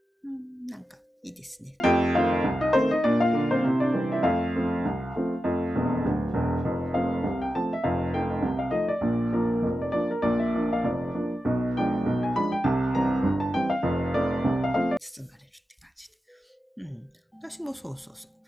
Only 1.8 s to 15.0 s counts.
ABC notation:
X:1
M:2/4
L:1/16
Q:"Swing 16ths" 1/4=100
K:F
V:1 name="Upright piano"
[Gg]2 [Ff]3 [_E_e] [Cc] [Ee] | [Dd] [Ff]2 [Cc]2 [Dd]2 [Ee] | [Ff]8- | [Ff]6 z2 |
z2 f3 g a e | f2 g3 f _e d- | d2 B3 d d B | d e2 f d4 |
z2 g3 ^g =b =g | a2 b3 a g f- | f2 d3 f f d |]
V:2 name="Upright piano" clef=bass
[F,,A,]2 [_E,A,C]2 C,,2 [E,A,]2 | B,,2 [D,B,D]2 [C,E]2 [E,G,C]2 | [F,,A,]2 [F,A,C]2 C,,2 [F,A,C]2 | [F,,A,]2 [E,,,E,,]2 [D,,,D,,]2 [E,,,E,,]2 |
[F,,,F,,]2 [F,A,C]2 [C,,C,]2 [F,A,C]2 | [F,,,F,,]2 [F,A,_E]2 [C,,C,]2 [F,A,E]2 | [B,,,B,,]2 [F,B,D]2 [F,,,F,,]2 [F,B,D]2 | [B,,,B,,]2 [F,B,D]2 [F,,,F,,]2 [F,B,D]2 |
[=B,,,=B,,]2 [F,^G,D]2 [B,,,B,,]2 [F,G,D]2 | [C,,C,]2 [E,G,C]2 [G,,,G,,]2 [E,G,C]2 | [F,,,F,,]2 [F,A,C]2 [C,,C,]2 [F,A,C]2 |]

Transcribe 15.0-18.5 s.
包まれるって感じで。うん。私もそうそうそう。